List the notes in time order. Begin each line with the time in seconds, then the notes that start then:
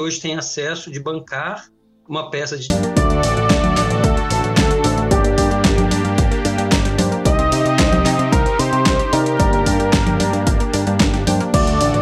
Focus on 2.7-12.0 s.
Already playing: A#3 D4 G4 D5
2.70 G2 D4, open hi-hat, high conga
2.83 A#3, closed hi-hat
2.96 D2 D3 F#3 A3 D4 F#4 A4 D5, kick, closed hi-hat
3.10 A3, closed hi-hat
3.23 A1 D4, open hi-hat
3.37 A1 F#4, closed hi-hat
3.50 D2 A4, kick, snare, clap, closed hi-hat
3.64 F#4, closed hi-hat, high conga
3.77 A1 D4, clap, open hi-hat
3.90 A1 A3, closed hi-hat
4.04 D2 A3 A4, kick, closed hi-hat
4.17 A3, closed hi-hat
4.30 A1 D4, open hi-hat
4.44 A1 F#4, closed hi-hat
4.57 D2 A4, kick, snare, clap, closed hi-hat
4.71 F#4, closed hi-hat
4.84 A1 A3 D4 F#4 C5, open hi-hat
4.97 A3, closed hi-hat
5.11 G1 G3 A#3 D4 G4 D5, kick, closed hi-hat
5.24 A#3, closed hi-hat
5.37 G2 D4, kick, open hi-hat
5.51 G2 G4, closed hi-hat
5.64 G1 A#4, kick, snare, clap, closed hi-hat
5.78 G4, closed hi-hat, high conga
5.91 G2 D4, open hi-hat
6.05 G2 A#3, closed hi-hat
6.18 G1 A#3, kick, closed hi-hat
6.31 A#3, closed hi-hat
6.45 G2 D4, open hi-hat
6.58 G2 G4, closed hi-hat
6.71 G1 A#4, kick, snare, clap, closed hi-hat
6.85 G4, snare, closed hi-hat
6.98 G2 A#3 D4 G4 C5, open hi-hat, high conga
7.12 A#3, closed hi-hat
7.25 C2 G3 C4 D#4 G4 D#5, kick, closed hi-hat
7.39 C4, closed hi-hat
7.52 C3 D#4, open hi-hat
7.65 C3 G4, closed hi-hat
7.79 C2 C5, kick, snare, clap, closed hi-hat
7.92 G4, closed hi-hat, high conga
8.06 C3 D#4, clap, open hi-hat
8.19 C3 C4, closed hi-hat
8.32 C2 C4 A#4, kick, closed hi-hat
8.46 C4, closed hi-hat
8.59 C3 D#4 C5, open hi-hat
8.72 C3 G4, closed hi-hat
8.86 C2 C5, kick, snare, clap, closed hi-hat
8.99 G4, closed hi-hat
9.13 C3 C4 D#4 G4 A#4 D5, open hi-hat
9.26 C4, closed hi-hat
9.39 G1 G3 A#3 D4 G4 D5, kick, closed hi-hat
9.53 A#3, closed hi-hat
9.66 G2 D4, kick, open hi-hat
9.80 G2 G4, closed hi-hat
9.93 G1 A#4, kick, snare, clap, closed hi-hat
10.06 G4, closed hi-hat, high conga
10.20 G2 D4, open hi-hat
10.33 G2 A#3, closed hi-hat
10.47 G1 A#3, kick, closed hi-hat, swell
10.60 A#3, closed hi-hat
10.73 G2 D4, open hi-hat
10.87 G2 G3, closed hi-hat
11.00 G1 A#4, kick, snare, clap, closed hi-hat
11.14 G4, snare, closed hi-hat
11.27 G2 A#3 D4 G4 C5 G5, open hi-hat, high conga
11.41 A#3, closed hi-hat
11.54 D2 D3 F#3 A3 D4 F#4 A4 D5, kick, closed hi-hat, crash
11.67 A3, closed hi-hat
11.81 A1 D4, open hi-hat
11.94 A1 F#4, closed hi-hat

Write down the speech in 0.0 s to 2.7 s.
hoje tem acesso de bancar uma peça de